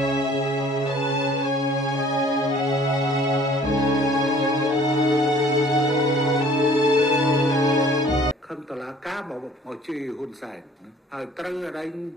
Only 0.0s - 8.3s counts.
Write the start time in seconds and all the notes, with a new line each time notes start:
Already playing: C#2 C#3 C#4 G#4 C#5 E5
0.30 C#3 G#4
0.87 C#4 G#4 B4 A5
1.42 C#3 C#5 G#5
1.97 C#4 G#4 D#5
2.54 C#3 E5 F#5
3.10 C#4 G#4
3.65 C#2 C#3 D#4 A4 C#5 G#5
4.21 D#4 A4
4.76 C#3 A4 F#5
5.31 D#4 A4
5.88 C#3 B4
6.41 D#4 A4 A5
6.97 C#3 B4
7.52 D#4 A4 C#5 G#5
8.08 C2 C3 D#5 F#5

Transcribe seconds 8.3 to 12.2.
ខឹងតឡាការមកមកជេរហ៊ុនសែនហើយត្រូវអី